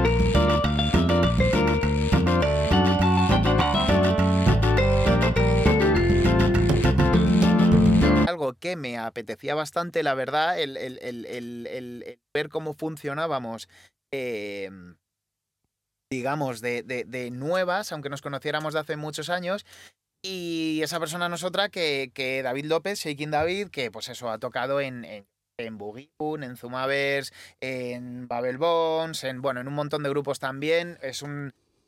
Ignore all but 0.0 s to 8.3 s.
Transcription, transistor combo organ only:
\new Staff \with { instrumentName = "Transistor combo organ" } { \time 4/4 \key d \minor \tempo 4 = 203 r4 <d' f' bes'>8 r4. <d' f' bes'>8 <d' f' bes'>8 | r4 <d' f' bes'>8 r4. <d' f' bes'>8 <d' f' c''>8 | r4 <d' fis' a'>8 r4. <d' fis' c''>8 <d' fis' c''>8 | r4 <d' fis' a'>8 r4. <d' fis' a'>8 <d' fis' a'>8 |
r4 <d' g' bes'>8 r4. <d' g' c''>8 <d' g' a'>8 | r4 <c' f' a'>8 r4. <c' f' a'>8 <c' f' a'>8 | r4 <d' f' a'>8 r4. <d' f' c''>8 r8 | }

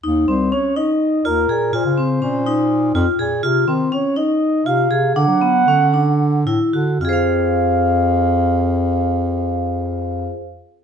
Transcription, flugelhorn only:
\new Staff \with { instrumentName = "Flugelhorn" } { \time 7/8 \key f \minor \tempo 4 = 119 r8 c''8 des''8 ees''4 bes'4 | c''2. r8 | r8 c''8 des''8 ees''4 f''4 | fis''2~ fis''8 r4 |
f''2.~ f''8~ | f''2.~ f''8 | }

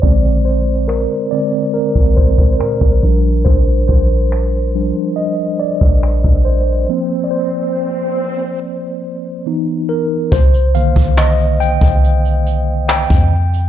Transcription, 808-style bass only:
\new Staff \with { instrumentName = "808-style bass" } { \clef bass \time 4/4 \key c \minor \tempo 4 = 70 bes,,4~ bes,,16 r4 bes,,8. bes,16 bes,,16 bes,,8 | bes,,8 bes,,4~ bes,,16 r4 bes,,8 bes,,8. | r1 | c,8. c,4 c,4. f,8. | }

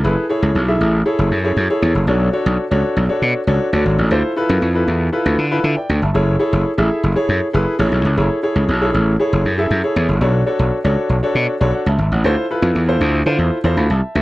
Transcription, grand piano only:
\new Staff \with { instrumentName = "Grand piano" } { \time 4/4 \key fis \minor \tempo 4 = 118 << { r1 | r1 | r2. <b' e''>16 <d'' g''>8 <e'' a''>16~ | <e'' a''>16 r2. r8. |
r1 | r2. <cis'' fis''>16 <e'' a''>8 <cis'' fis''>16~ | <cis'' fis''>16 r2 r8. <f'' b''>16 <e'' a''>8 <b' e''>16 | } \\ { <e' gis' a' b'>8 <e' gis' a' cis''>8 r16 <e' gis' a' e''>8 r16 <e' gis' a' cis''>8 r16 <e' gis' a' cis''>8 <e' gis' a' cis''>8 r16 | <d' fis' a' cis''>8 <d' fis' a' cis''>8 r16 <d' fis' a' cis''>8 r16 <d' fis' a' cis''>8 r16 <d' fis' a' cis''>8 <d' fis' a' cis''>8 r16 | <e' f' a' c''>8 <e' f' a' b'>8 r16 <e' f' a' b'>8 r16 <e' f' a' b'>8 r16 <e' f' a' b'>8 r8. | <e' gis' a' cis''>8 <e' gis' a' cis''>8 r16 <e' gis' a' e''>8 r16 <e' gis' a' cis''>8 r16 <e' gis' a' b'>8 <e' gis' a' cis''>8 r16 |
<e' gis' a' cis''>8 <e' gis' a' cis''>8 r16 <e' gis' a' cis''>8 r16 <e' gis' a' cis''>8 r16 <e' gis' a' e''>8 <e' gis' a' cis''>8 r16 | <d' fis' a' cis''>8 <d' fis' a' cis''>8 r16 <d' fis' a' cis''>8 r16 <d' fis' a' cis''>8 r16 <d' fis' a' cis''>8 r8. | <e' f' a' c''>8 <e' f' a' b'>8 r16 <e' f' a' c''>8 r16 <e' f' a' c''>8 r16 <e' f' a' c''>8 r8. | } >> }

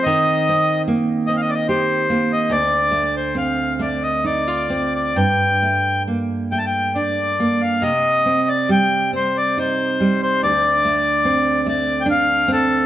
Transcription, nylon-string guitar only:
\new Staff \with { instrumentName = "Nylon-string guitar" } { \time 3/4 \key d \phrygian \tempo 4 = 70 ees8 c'8 bes8 c'8 g'8 bes8 | d,8 a8 c'8 a8 ees'16 f'16 c'8 | g,8 a8 bes8 a8 d'8 bes8 | c8 c'8 g8 c'8 ees'8 g8 |
d,8 a8 c'8 a8 d'8 c'8 | }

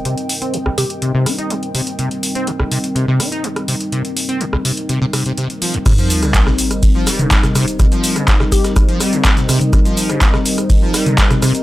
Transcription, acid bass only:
\new Staff \with { instrumentName = "Acid bass" } { \clef bass \time 4/4 \key c \minor \tempo 4 = 124 c16 r8 c'16 c16 c,16 c16 r16 c16 c16 ees'16 ees'16 f16 r16 c16 r16 | c16 r8 c'16 c16 c,16 c16 r16 c16 c16 ees'16 ees'16 f16 r16 c16 r16 | c16 r8 c'16 c16 c,16 c16 r16 c16 c16 c16 c16 c16 r16 f16 c,16 | c16 f8 des16 c'16 c16 r8. f16 g16 des16 c'16 c16 c16 r16 |
c16 f8 des16 c'16 c16 r8. f16 g16 des16 c'16 c16 c16 r16 | c16 f8 des16 c'16 c16 r8. f16 g16 des16 c'16 c16 c16 r16 | }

